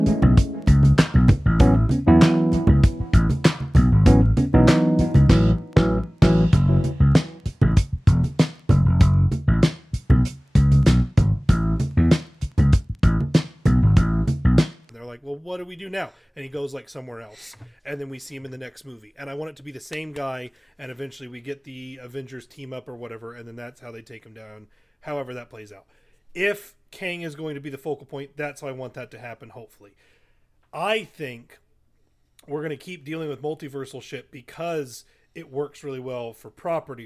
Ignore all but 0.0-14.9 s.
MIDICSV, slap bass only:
0, 0, Header, 1, 3, 480
1, 0, Start_track
1, 0, Tempo, 617920
1, 1241, Time_signature, 4, 2, 24, 8
1, 11569, End_track
2, 0, Start_track
2, 0, Title_t, "Slap bass"
2, 0, Program_c, 0, 36
2, 174, Note_on_c, 0, 35, 90
2, 259, Note_off_c, 0, 35, 0
2, 523, Note_on_c, 0, 37, 105
2, 706, Note_off_c, 0, 37, 0
2, 892, Note_on_c, 0, 35, 94
2, 977, Note_off_c, 0, 35, 0
2, 1131, Note_on_c, 0, 33, 83
2, 1216, Note_off_c, 0, 33, 0
2, 1241, Note_on_c, 0, 33, 114
2, 1424, Note_off_c, 0, 33, 0
2, 1610, Note_on_c, 0, 40, 73
2, 1695, Note_off_c, 0, 40, 0
2, 2086, Note_on_c, 0, 37, 85
2, 2171, Note_off_c, 0, 37, 0
2, 2434, Note_on_c, 0, 33, 95
2, 2532, Note_off_c, 0, 33, 0
2, 2919, Note_on_c, 0, 35, 93
2, 3014, Note_off_c, 0, 35, 0
2, 3043, Note_on_c, 0, 32, 73
2, 3157, Note_off_c, 0, 32, 0
2, 3157, Note_on_c, 0, 33, 106
2, 3339, Note_off_c, 0, 33, 0
2, 3524, Note_on_c, 0, 35, 81
2, 3609, Note_off_c, 0, 35, 0
2, 3998, Note_on_c, 0, 37, 84
2, 4085, Note_off_c, 0, 37, 0
2, 4113, Note_on_c, 0, 33, 99
2, 4278, Note_off_c, 0, 33, 0
2, 4481, Note_on_c, 0, 33, 101
2, 4641, Note_off_c, 0, 33, 0
2, 4833, Note_on_c, 0, 33, 90
2, 4998, Note_off_c, 0, 33, 0
2, 5073, Note_on_c, 0, 30, 93
2, 5256, Note_off_c, 0, 30, 0
2, 5438, Note_on_c, 0, 37, 71
2, 5525, Note_off_c, 0, 37, 0
2, 5918, Note_on_c, 0, 33, 67
2, 6005, Note_off_c, 0, 33, 0
2, 6272, Note_on_c, 0, 28, 84
2, 6370, Note_off_c, 0, 28, 0
2, 6755, Note_on_c, 0, 30, 86
2, 6853, Note_off_c, 0, 30, 0
2, 6878, Note_on_c, 0, 29, 74
2, 6996, Note_off_c, 0, 29, 0
2, 6996, Note_on_c, 0, 30, 94
2, 7180, Note_off_c, 0, 30, 0
2, 7361, Note_on_c, 0, 33, 76
2, 7449, Note_off_c, 0, 33, 0
2, 7841, Note_on_c, 0, 35, 74
2, 7930, Note_off_c, 0, 35, 0
2, 8198, Note_on_c, 0, 37, 81
2, 8384, Note_off_c, 0, 37, 0
2, 8439, Note_on_c, 0, 35, 84
2, 8538, Note_off_c, 0, 35, 0
2, 8682, Note_on_c, 0, 32, 78
2, 8780, Note_off_c, 0, 32, 0
2, 8926, Note_on_c, 0, 33, 105
2, 9110, Note_off_c, 0, 33, 0
2, 9298, Note_on_c, 0, 40, 63
2, 9382, Note_off_c, 0, 40, 0
2, 9776, Note_on_c, 0, 37, 85
2, 9862, Note_off_c, 0, 37, 0
2, 10123, Note_on_c, 0, 33, 90
2, 10223, Note_off_c, 0, 33, 0
2, 10609, Note_on_c, 0, 35, 75
2, 10707, Note_off_c, 0, 35, 0
2, 10738, Note_on_c, 0, 32, 63
2, 10824, Note_off_c, 0, 32, 0
2, 10852, Note_on_c, 0, 33, 106
2, 11035, Note_off_c, 0, 33, 0
2, 11222, Note_on_c, 0, 35, 67
2, 11307, Note_off_c, 0, 35, 0
2, 11569, End_track
3, 0, Start_track
3, 0, Title_t, "Muted slap bass strokes"
3, 49, Note_on_c, 9, 29, 52
3, 126, Note_off_c, 9, 29, 0
3, 767, Note_on_c, 9, 29, 43
3, 845, Note_off_c, 9, 29, 0
3, 1963, Note_on_c, 9, 29, 51
3, 2041, Note_off_c, 9, 29, 0
3, 2329, Note_on_c, 9, 29, 53
3, 2407, Note_off_c, 9, 29, 0
3, 3874, Note_on_c, 9, 29, 51
3, 3951, Note_off_c, 9, 29, 0
3, 5792, Note_on_c, 9, 29, 48
3, 5870, Note_off_c, 9, 29, 0
3, 6157, Note_on_c, 9, 29, 45
3, 6235, Note_off_c, 9, 29, 0
3, 7716, Note_on_c, 9, 29, 46
3, 7794, Note_off_c, 9, 29, 0
3, 9650, Note_on_c, 9, 29, 46
3, 9728, Note_off_c, 9, 29, 0
3, 10017, Note_on_c, 9, 29, 41
3, 10094, Note_off_c, 9, 29, 0
3, 11569, End_track
0, 0, End_of_file